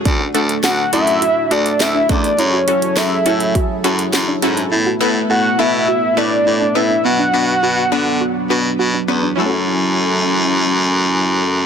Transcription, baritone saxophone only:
\new Staff \with { instrumentName = "Baritone saxophone" } { \clef bass \time 4/4 \key fis \minor \tempo 4 = 103 d,8 d,8 d,8 fis,8. r16 d,8 d,8 e,8 | fis,8 r8 fis,8 a,8. r16 fis,8 fis,8 gis,8 | a,8 a,8 a,8 b,8. r16 a,8 a,8 a,8 | b,8 b,8 b,8 d8. r16 b,8 b,8 e,8 |
fis,1 | }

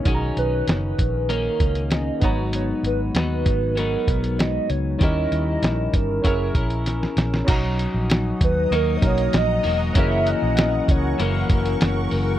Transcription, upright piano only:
\new Staff \with { instrumentName = "Upright piano" } { \time 4/4 \key b \major \tempo 4 = 97 <cis' dis' fis' gis' ais''>2.~ <cis' dis' fis' gis' ais''>8 <b dis' fis' ais''>8~ | <b dis' fis' ais''>2.~ <b dis' fis' ais''>8 r8 | <cis' e' g' ais'>2 <cis' e' gis' ais'>2 | <cis' dis' fis' ais''>2~ <cis' dis' fis' ais''>8 <cis' dis' fis' ais'>4. |
<cis' e' gis' ais'>1 | }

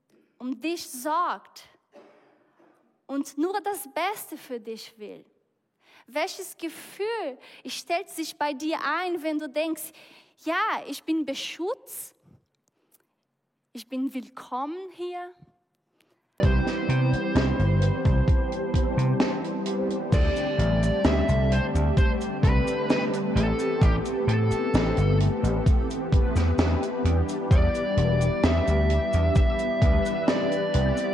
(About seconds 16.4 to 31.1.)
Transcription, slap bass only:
\new Staff \with { instrumentName = "Slap bass" } { \clef bass \time 4/4 \key e \phrygian \tempo 4 = 65 c,16 r16 c16 r16 c,16 g,,16 r16 c,16 r8. c16 r4 | d,16 r16 a,,16 r16 d,16 c,16 r16 d,16 r8 c,16 r8. a,,16 r16 | a,,16 r16 a,16 r16 a,,16 g,,16 r16 a,,16 r8. e,16 e,16 r16 e,16 r16 | e,16 r16 e,,16 r16 e,16 d,16 r16 e,16 r8 d,16 r8. c,16 r16 | }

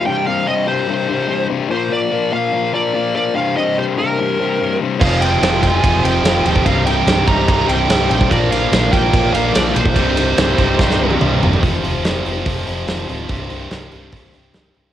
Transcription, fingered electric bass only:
\new Staff \with { instrumentName = "Fingered electric bass" } { \clef bass \time 4/4 \key c \minor \tempo 4 = 145 r1 | r1 | r1 | f,,4 f,,8 f,,8 f,,8 f,,8 f,,8 ees,,8 |
c,,4 c,,8 c,,8 c,,8 c,,8 c,,8 bes,,8 | bes,,4 bes,,8 bes,,8 bes,,8 bes,,8 bes,,8 b,,8 | c,,4 c,,8 c,,8 c,,8 c,,8 c,,8 g,,8 | f,,8 f,,8 f,,8 f,,8 f,,8 f,,8 f,,8 d,,8 |
c,,8 c,,8 c,,8 c,,8 c,,8 c,,8 c,,8 c,,8 | }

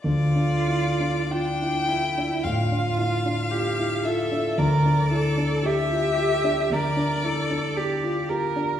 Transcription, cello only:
\new Staff \with { instrumentName = "Cello" } { \time 4/4 \key d \minor \tempo 4 = 56 f'4 d'8 e'8 f'4 g'8 a'8 | bes'8 a'8 g'4 bes'8 a'8 g'8 bes'8 | }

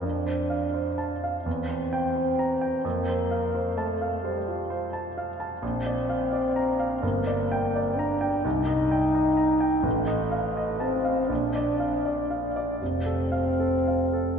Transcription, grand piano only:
\new Staff \with { instrumentName = "Grand piano" } { \time 6/8 \key f \mixolydian \tempo 4. = 43 f,16 c''16 f''16 c''16 a''16 f''16 e,16 c''16 g''16 c''16 bes''16 g''16 | f,16 c''16 f''16 c''16 a''16 f''16 c''16 f'16 c''16 a''16 f''16 a''16 | bes,,16 d''16 f''16 d''16 bes''16 f''16 g,,16 d''16 g''16 d''16 bes''16 g''16 | c,16 ees''16 g''16 ees''16 bes''16 g''16 a,,16 ees''16 f''16 ees''16 a''16 f''16 |
bes,,16 d''16 f''16 d''16 f''16 d''16 f,,16 a'16 f''16 a'16 f''16 a'16 | }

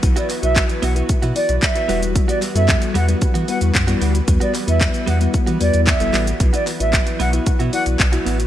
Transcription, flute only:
\new Staff \with { instrumentName = "Flute" } { \time 4/4 \key e \minor \tempo 4 = 113 r16 d''16 r16 e''8 r16 fis''16 r8. d''8 e''8. r16 | r16 d''16 r16 e''8 r16 fis''16 r8. fis''16 r4 r16 | r16 d''16 r16 e''8 r16 fis''16 r8. d''8 e''8. r16 | r16 d''16 r16 e''8 r16 fis''16 r8. fis''16 r4 r16 | }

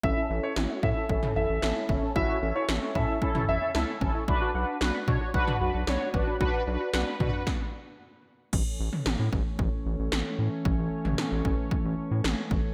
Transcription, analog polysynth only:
\new Staff \with { instrumentName = "Analog polysynth" } { \time 4/4 \key a \mixolydian \tempo 4 = 113 <cis' e' a'>8 <cis' e' a'>8 <cis' e' fis'>8 <cis' e' a'>8 <cis' e' a'>8 <cis' e' a'>8 <cis' e' a'>8 <cis' e' a'>8 | <cis' e' fis'>8 <cis' e' a'>8 <cis' e' a'>8 <cis' e' a'>8 <cis' e' a'>8 <cis' e' a'>8 <cis' e' a'>8 <cis' e' a'>8 | <d' fis' b'>8 <d' fis' b'>8 <d' fis' b'>8 <d' fis' cis''>8 <d' fis' b'>8 <d' fis' b'>8 <d' fis' cis''>8 <d' fis' b'>8 | <d' fis' b'>8 <d' fis' b'>8 <d' fis' b'>8 <d' fis' b'>8 r2 |
r1 | r1 | }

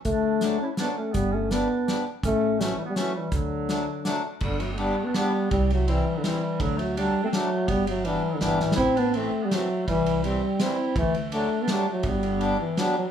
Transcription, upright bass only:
\new Staff \with { instrumentName = "Upright bass" } { \clef bass \time 3/4 \key d \major \tempo 4 = 165 d,2 r4 | g,,2 r4 | a,,2 r4 | d,2 r4 |
\key g \major g,,2 r4 | c,2 r4 | d,2 r4 | g,,2 g,,8 a,,8 |
a,,2 r4 | c,2 r4 | d,2 r4 | g,,2 r4 | }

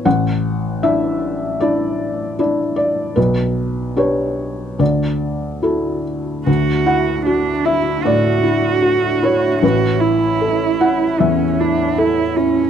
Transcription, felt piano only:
\new Staff \with { instrumentName = "Felt piano" } { \time 4/4 \key d \major \tempo 4 = 76 << { fis''4 e''4 d''4. d''8 | b'4 cis''4 d''4. r8 | r8 fis''4 e''8 d''4. cis''8 | b'4. fis''8 e''4. r8 | } \\ { a,,4 <d' e' d''>4 <d' e'>4 <d' e' d''>4 | b,,4 <d' g' b'>4 d,4 <e' fis' a'>4 | d,8 e'8 fis'8 e'8 a,8 e'8 fis'8 e'8 | a,,8 e'8 a'8 e'8 e,8 e'8 a'8 e'8 | } >> }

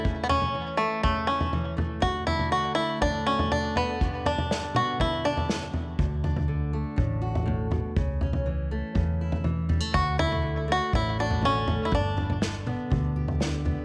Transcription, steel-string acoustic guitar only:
\new Staff \with { instrumentName = "Steel-string acoustic guitar" } { \clef bass \time 4/4 \key d \major \tempo 4 = 121 << { r8 cis'4 a4 e'4 a8 | r8 d'4 a4 fis'4 a8 | <d b d' g'>8 d'4 b4 g'4. | r8 d'4 a4 fis'4. |
r8 cis'4 a4 e'4 g16 a16 | r8 a4 a4 fis'4 a8 | r8 d'4 b4 g'4 b8 | } \\ { cis4 e4 cis4 e4 | d,4 d4 a,4 d4 | g,4 d4 d4 fis,8 e,8 | d,4 d4 a,4 a,8 b,8 |
cis4 e4 cis4 e4 | d,4 d4 a,4 d4 | g,4 d4 d4 d4 | } >> }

